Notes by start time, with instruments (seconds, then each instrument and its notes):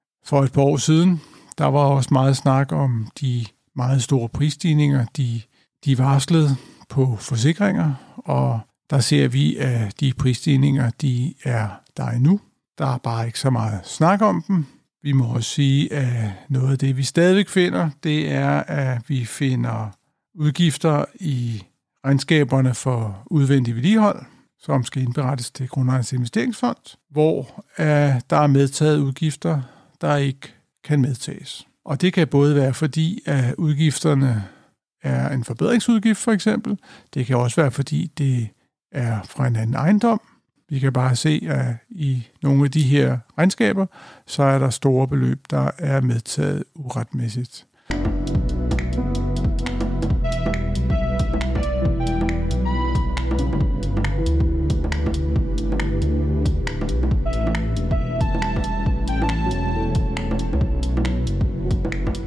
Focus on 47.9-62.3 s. Already playing: detuned saw bass F#1, ambient pad A3 E4 F#4 B4, upright piano B3, synth texture E5
47.90 upright piano D4, finger snap
48.05 kick, low bongo
48.27 closed hi-hat
48.35 detuned saw bass B1, kick
48.49 closed hi-hat
48.71 kick, closed hi-hat, low bongo
48.79 finger snap
48.93 closed hi-hat
48.98 detuned saw bass F#1, upright piano B3
49.15 closed hi-hat
49.37 closed hi-hat
49.45 kick
49.59 closed hi-hat
49.66 detuned saw bass F#1, finger snap
49.81 closed hi-hat, low bongo
50.02 detuned saw bass F#1, closed hi-hat, low bongo
50.10 detuned saw bass E1, ambient pad G3 B3 E4 B4, kick
50.24 digital synth lead E5
50.32 closed hi-hat
50.45 upright piano G3, low bongo
50.54 finger snap
50.75 detuned saw bass B1, closed hi-hat
50.90 digital synth lead E5, kick
51.19 kick, closed hi-hat
51.33 low bongo
51.41 finger snap
51.55 digital synth lead D5, kick, low bongo
51.63 closed hi-hat
51.82 detuned saw bass E1, upright piano E3, kick
52.00 digital synth lead G5
52.07 digital synth lead G5, closed hi-hat
52.21 low bongo
52.29 finger snap
52.51 detuned saw bass B1, closed hi-hat
52.65 digital synth lead B5
52.95 kick, closed hi-hat
53.17 finger snap
53.31 low bongo
53.38 detuned saw bass B1, upright piano C#3, closed hi-hat
53.53 detuned saw bass G1, low bongo
53.61 detuned saw bass G1, ambient pad A3 D4 G4, kick
53.83 closed hi-hat
53.97 low bongo
54.05 finger snap
54.18 upright piano E3
54.26 detuned saw bass D2, closed hi-hat
54.40 kick
54.70 kick, closed hi-hat
54.84 low bongo
54.92 finger snap
55.06 kick, low bongo
55.14 closed hi-hat
55.36 detuned saw bass G1, kick
55.58 closed hi-hat
55.72 low bongo
55.80 finger snap
56.02 detuned saw bass D2, closed hi-hat
56.45 kick, closed hi-hat
56.60 detuned saw bass D1
56.67 finger snap
56.81 low bongo
56.89 detuned saw bass B1, closed hi-hat
57.03 low bongo
57.11 detuned saw bass A1, ambient pad C#4 E4, kick
57.25 digital synth lead E5
57.33 closed hi-hat
57.47 low bongo
57.55 finger snap
57.77 detuned saw bass E1, closed hi-hat
57.91 digital synth lead E5, kick
58.21 digital synth lead A5, kick, closed hi-hat
58.35 low bongo
58.41 upright piano G3, finger snap
58.56 kick, low bongo
58.64 closed hi-hat
58.86 detuned saw bass A1, ambient pad C#5, kick
59.08 digital synth lead G5, closed hi-hat
59.22 digital synth lead A5, low bongo
59.29 finger snap
59.46 upright piano F#3
59.51 detuned saw bass E1, closed hi-hat
59.76 upright piano A3
59.95 kick, closed hi-hat
60.17 finger snap
60.31 low bongo
60.39 detuned saw bass E1, closed hi-hat
60.53 detuned saw bass C#2, low bongo
60.61 detuned saw bass B1, ambient pad A3 E4 F#4 B4, kick
60.83 closed hi-hat
60.97 low bongo
61.05 finger snap
61.27 detuned saw bass F#1, closed hi-hat
61.41 kick
61.65 upright piano F#3
61.71 kick, closed hi-hat
61.85 low bongo
61.92 finger snap
62.07 kick, low bongo
62.15 closed hi-hat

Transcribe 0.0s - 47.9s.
For et par år siden, der var også meget snak om de meget store prisstigninger, de, de varslede på forsikringer, og der ser vi, at de prisstigninger, de er der endnu. Der er bare ikke så meget snak om dem. Vi må også sige, at noget af det, vi stadig finder, det er, at vi finder udgifter i regnskaberne for udvendig vedligehold, som skal indberettes til Grundejernes Investeringsfond, hvor uh, der er medtaget udgifter, der ikke kan medtages. Og det kan både være fordi, at udgifterne er en forbedringsudgift for eksempel. Det kan også være fordi, det er fra en anden ejendom. Vi kan bare se, at i nogle af de her regnskaber, så er der store beløb, der er medtaget uretmæssigt.